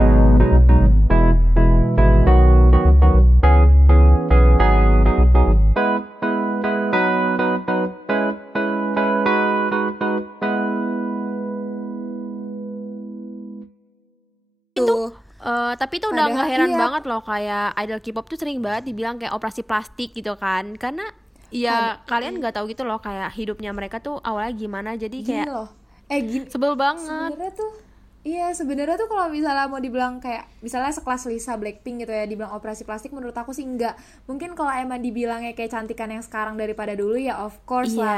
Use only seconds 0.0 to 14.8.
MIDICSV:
0, 0, Header, 1, 4, 480
1, 0, Start_track
1, 0, Key_signature, 4, "major"
1, 0, Tempo, 582524
1, 907, Time_signature, 4, 2, 24, 8
1, 12165, End_track
2, 0, Start_track
2, 0, Title_t, "Soft synth lead"
2, 0, Program_c, 0, 80
2, 0, Note_on_c, 0, 59, 91
2, 432, Note_off_c, 0, 59, 0
2, 12165, End_track
3, 0, Start_track
3, 0, Title_t, "Tine electric piano"
3, 0, Program_c, 1, 4
3, 0, Note_on_c, 1, 47, 96
3, 0, Note_on_c, 1, 54, 87
3, 0, Note_on_c, 1, 56, 82
3, 0, Note_on_c, 1, 63, 100
3, 292, Note_off_c, 1, 47, 0
3, 292, Note_off_c, 1, 54, 0
3, 293, Note_off_c, 1, 56, 0
3, 294, Note_off_c, 1, 63, 0
3, 324, Note_on_c, 1, 47, 79
3, 325, Note_on_c, 1, 54, 69
3, 327, Note_on_c, 1, 56, 74
3, 329, Note_on_c, 1, 63, 86
3, 455, Note_off_c, 1, 47, 0
3, 456, Note_off_c, 1, 54, 0
3, 457, Note_off_c, 1, 56, 0
3, 458, Note_off_c, 1, 63, 0
3, 564, Note_on_c, 1, 47, 77
3, 565, Note_on_c, 1, 54, 72
3, 567, Note_on_c, 1, 56, 73
3, 568, Note_on_c, 1, 63, 88
3, 695, Note_off_c, 1, 47, 0
3, 696, Note_off_c, 1, 54, 0
3, 697, Note_off_c, 1, 56, 0
3, 698, Note_off_c, 1, 63, 0
3, 905, Note_on_c, 1, 47, 89
3, 906, Note_on_c, 1, 52, 84
3, 908, Note_on_c, 1, 56, 81
3, 910, Note_on_c, 1, 64, 101
3, 1067, Note_off_c, 1, 47, 0
3, 1067, Note_off_c, 1, 52, 0
3, 1068, Note_off_c, 1, 56, 0
3, 1069, Note_off_c, 1, 64, 0
3, 1284, Note_on_c, 1, 47, 72
3, 1286, Note_on_c, 1, 52, 72
3, 1288, Note_on_c, 1, 56, 70
3, 1289, Note_on_c, 1, 64, 83
3, 1602, Note_off_c, 1, 47, 0
3, 1603, Note_off_c, 1, 52, 0
3, 1604, Note_off_c, 1, 56, 0
3, 1604, Note_off_c, 1, 64, 0
3, 1625, Note_on_c, 1, 47, 75
3, 1626, Note_on_c, 1, 52, 69
3, 1628, Note_on_c, 1, 56, 72
3, 1630, Note_on_c, 1, 64, 87
3, 1850, Note_off_c, 1, 47, 0
3, 1851, Note_off_c, 1, 52, 0
3, 1852, Note_off_c, 1, 56, 0
3, 1852, Note_off_c, 1, 64, 0
3, 1864, Note_on_c, 1, 51, 86
3, 1866, Note_on_c, 1, 54, 83
3, 1868, Note_on_c, 1, 59, 83
3, 1869, Note_on_c, 1, 66, 98
3, 2212, Note_off_c, 1, 51, 0
3, 2212, Note_off_c, 1, 54, 0
3, 2213, Note_off_c, 1, 59, 0
3, 2214, Note_off_c, 1, 66, 0
3, 2244, Note_on_c, 1, 51, 73
3, 2246, Note_on_c, 1, 54, 67
3, 2247, Note_on_c, 1, 59, 69
3, 2249, Note_on_c, 1, 66, 83
3, 2376, Note_off_c, 1, 51, 0
3, 2377, Note_off_c, 1, 54, 0
3, 2377, Note_off_c, 1, 59, 0
3, 2378, Note_off_c, 1, 66, 0
3, 2484, Note_on_c, 1, 51, 77
3, 2485, Note_on_c, 1, 54, 71
3, 2487, Note_on_c, 1, 59, 69
3, 2489, Note_on_c, 1, 66, 81
3, 2616, Note_off_c, 1, 51, 0
3, 2616, Note_off_c, 1, 54, 0
3, 2617, Note_off_c, 1, 59, 0
3, 2618, Note_off_c, 1, 66, 0
3, 2825, Note_on_c, 1, 52, 88
3, 2826, Note_on_c, 1, 59, 84
3, 2828, Note_on_c, 1, 61, 85
3, 2830, Note_on_c, 1, 68, 99
3, 2987, Note_off_c, 1, 52, 0
3, 2987, Note_off_c, 1, 59, 0
3, 2988, Note_off_c, 1, 61, 0
3, 2989, Note_off_c, 1, 68, 0
3, 3204, Note_on_c, 1, 52, 75
3, 3206, Note_on_c, 1, 59, 68
3, 3207, Note_on_c, 1, 61, 71
3, 3209, Note_on_c, 1, 68, 81
3, 3522, Note_off_c, 1, 52, 0
3, 3523, Note_off_c, 1, 59, 0
3, 3523, Note_off_c, 1, 61, 0
3, 3524, Note_off_c, 1, 68, 0
3, 3545, Note_on_c, 1, 52, 74
3, 3547, Note_on_c, 1, 59, 69
3, 3548, Note_on_c, 1, 61, 67
3, 3550, Note_on_c, 1, 68, 83
3, 3770, Note_off_c, 1, 52, 0
3, 3771, Note_off_c, 1, 59, 0
3, 3772, Note_off_c, 1, 61, 0
3, 3772, Note_off_c, 1, 68, 0
3, 3785, Note_on_c, 1, 54, 91
3, 3786, Note_on_c, 1, 59, 84
3, 3788, Note_on_c, 1, 63, 76
3, 3790, Note_on_c, 1, 68, 100
3, 4132, Note_off_c, 1, 54, 0
3, 4133, Note_off_c, 1, 59, 0
3, 4134, Note_off_c, 1, 63, 0
3, 4134, Note_off_c, 1, 68, 0
3, 4164, Note_on_c, 1, 54, 74
3, 4166, Note_on_c, 1, 59, 66
3, 4167, Note_on_c, 1, 63, 68
3, 4169, Note_on_c, 1, 68, 84
3, 4296, Note_off_c, 1, 54, 0
3, 4296, Note_off_c, 1, 59, 0
3, 4297, Note_off_c, 1, 63, 0
3, 4298, Note_off_c, 1, 68, 0
3, 4404, Note_on_c, 1, 54, 73
3, 4405, Note_on_c, 1, 59, 70
3, 4407, Note_on_c, 1, 63, 69
3, 4408, Note_on_c, 1, 68, 82
3, 4535, Note_off_c, 1, 54, 0
3, 4536, Note_off_c, 1, 59, 0
3, 4537, Note_off_c, 1, 63, 0
3, 4538, Note_off_c, 1, 68, 0
3, 4745, Note_on_c, 1, 56, 91
3, 4746, Note_on_c, 1, 59, 81
3, 4748, Note_on_c, 1, 64, 80
3, 4750, Note_on_c, 1, 71, 102
3, 4907, Note_off_c, 1, 56, 0
3, 4907, Note_off_c, 1, 59, 0
3, 4908, Note_off_c, 1, 64, 0
3, 4909, Note_off_c, 1, 71, 0
3, 5125, Note_on_c, 1, 56, 76
3, 5127, Note_on_c, 1, 59, 67
3, 5128, Note_on_c, 1, 64, 68
3, 5130, Note_on_c, 1, 71, 81
3, 5442, Note_off_c, 1, 56, 0
3, 5443, Note_off_c, 1, 59, 0
3, 5444, Note_off_c, 1, 64, 0
3, 5445, Note_off_c, 1, 71, 0
3, 5466, Note_on_c, 1, 56, 76
3, 5468, Note_on_c, 1, 59, 68
3, 5469, Note_on_c, 1, 64, 70
3, 5471, Note_on_c, 1, 71, 80
3, 5690, Note_off_c, 1, 56, 0
3, 5691, Note_off_c, 1, 59, 0
3, 5692, Note_off_c, 1, 64, 0
3, 5693, Note_off_c, 1, 71, 0
3, 5706, Note_on_c, 1, 54, 84
3, 5708, Note_on_c, 1, 59, 76
3, 5709, Note_on_c, 1, 63, 84
3, 5711, Note_on_c, 1, 71, 95
3, 6053, Note_off_c, 1, 54, 0
3, 6053, Note_off_c, 1, 59, 0
3, 6054, Note_off_c, 1, 63, 0
3, 6055, Note_off_c, 1, 71, 0
3, 6085, Note_on_c, 1, 54, 72
3, 6086, Note_on_c, 1, 59, 70
3, 6088, Note_on_c, 1, 63, 69
3, 6090, Note_on_c, 1, 71, 82
3, 6216, Note_off_c, 1, 54, 0
3, 6217, Note_off_c, 1, 59, 0
3, 6217, Note_off_c, 1, 63, 0
3, 6218, Note_off_c, 1, 71, 0
3, 6324, Note_on_c, 1, 54, 71
3, 6326, Note_on_c, 1, 59, 68
3, 6327, Note_on_c, 1, 63, 68
3, 6329, Note_on_c, 1, 71, 83
3, 6456, Note_off_c, 1, 54, 0
3, 6457, Note_off_c, 1, 59, 0
3, 6457, Note_off_c, 1, 63, 0
3, 6458, Note_off_c, 1, 71, 0
3, 6665, Note_on_c, 1, 56, 92
3, 6667, Note_on_c, 1, 61, 81
3, 6668, Note_on_c, 1, 64, 81
3, 6670, Note_on_c, 1, 71, 97
3, 6827, Note_off_c, 1, 56, 0
3, 6828, Note_off_c, 1, 61, 0
3, 6828, Note_off_c, 1, 64, 0
3, 6829, Note_off_c, 1, 71, 0
3, 7044, Note_on_c, 1, 56, 73
3, 7046, Note_on_c, 1, 61, 66
3, 7047, Note_on_c, 1, 64, 68
3, 7049, Note_on_c, 1, 71, 85
3, 7362, Note_off_c, 1, 56, 0
3, 7363, Note_off_c, 1, 61, 0
3, 7363, Note_off_c, 1, 64, 0
3, 7364, Note_off_c, 1, 71, 0
3, 7385, Note_on_c, 1, 56, 73
3, 7386, Note_on_c, 1, 61, 69
3, 7388, Note_on_c, 1, 64, 69
3, 7389, Note_on_c, 1, 71, 83
3, 7610, Note_off_c, 1, 56, 0
3, 7611, Note_off_c, 1, 61, 0
3, 7611, Note_off_c, 1, 64, 0
3, 7612, Note_off_c, 1, 71, 0
3, 7624, Note_on_c, 1, 56, 83
3, 7626, Note_on_c, 1, 63, 77
3, 7628, Note_on_c, 1, 66, 79
3, 7629, Note_on_c, 1, 71, 93
3, 7972, Note_off_c, 1, 56, 0
3, 7973, Note_off_c, 1, 63, 0
3, 7973, Note_off_c, 1, 66, 0
3, 7974, Note_off_c, 1, 71, 0
3, 8004, Note_on_c, 1, 56, 71
3, 8005, Note_on_c, 1, 63, 65
3, 8007, Note_on_c, 1, 66, 65
3, 8009, Note_on_c, 1, 71, 79
3, 8135, Note_off_c, 1, 56, 0
3, 8136, Note_off_c, 1, 63, 0
3, 8137, Note_off_c, 1, 66, 0
3, 8138, Note_off_c, 1, 71, 0
3, 8244, Note_on_c, 1, 56, 69
3, 8246, Note_on_c, 1, 63, 67
3, 8247, Note_on_c, 1, 66, 65
3, 8249, Note_on_c, 1, 71, 82
3, 8375, Note_off_c, 1, 56, 0
3, 8376, Note_off_c, 1, 63, 0
3, 8377, Note_off_c, 1, 66, 0
3, 8378, Note_off_c, 1, 71, 0
3, 8583, Note_on_c, 1, 56, 84
3, 8586, Note_on_c, 1, 59, 76
3, 8589, Note_on_c, 1, 64, 71
3, 8591, Note_on_c, 1, 71, 87
3, 11211, Note_off_c, 1, 56, 0
3, 11214, Note_off_c, 1, 59, 0
3, 11216, Note_off_c, 1, 64, 0
3, 11219, Note_off_c, 1, 71, 0
3, 12165, End_track
4, 0, Start_track
4, 0, Title_t, "Sub bass"
4, 0, Program_c, 2, 38
4, 0, Note_on_c, 2, 32, 102
4, 362, Note_off_c, 2, 32, 0
4, 427, Note_on_c, 2, 35, 97
4, 635, Note_off_c, 2, 35, 0
4, 668, Note_on_c, 2, 32, 95
4, 875, Note_off_c, 2, 32, 0
4, 908, Note_on_c, 2, 28, 113
4, 1496, Note_off_c, 2, 28, 0
4, 1627, Note_on_c, 2, 32, 101
4, 1834, Note_off_c, 2, 32, 0
4, 1868, Note_on_c, 2, 35, 104
4, 2282, Note_off_c, 2, 35, 0
4, 2347, Note_on_c, 2, 37, 87
4, 2555, Note_off_c, 2, 37, 0
4, 2587, Note_on_c, 2, 35, 95
4, 2795, Note_off_c, 2, 35, 0
4, 2827, Note_on_c, 2, 37, 105
4, 3415, Note_off_c, 2, 37, 0
4, 3548, Note_on_c, 2, 35, 101
4, 3755, Note_off_c, 2, 35, 0
4, 3788, Note_on_c, 2, 32, 98
4, 4202, Note_off_c, 2, 32, 0
4, 4268, Note_on_c, 2, 35, 91
4, 4475, Note_off_c, 2, 35, 0
4, 4507, Note_on_c, 2, 32, 87
4, 4715, Note_off_c, 2, 32, 0
4, 12165, End_track
0, 0, End_of_file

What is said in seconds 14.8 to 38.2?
gitu. Eh, tapi itu udah nggak heran iya. banget loh kayak idol K-pop tuh sering banget dibilang kayak operasi plastik gitu kan. Karena ya kalian nggak tahu gitu loh kayak hidupnya mereka tuh awalnya gimana. Jadi gini kayak loh. Eh gini. sebel banget. Sebenarnya tuh iya sebenarnya tuh kalau misalnya mau dibilang kayak misalnya sekelas Lisa Blackpink gitu ya dibilang operasi plastik menurut aku sih enggak mungkin kalau emang dibilangnya kayak cantikan yang sekarang daripada dulu ya of course lah Iya.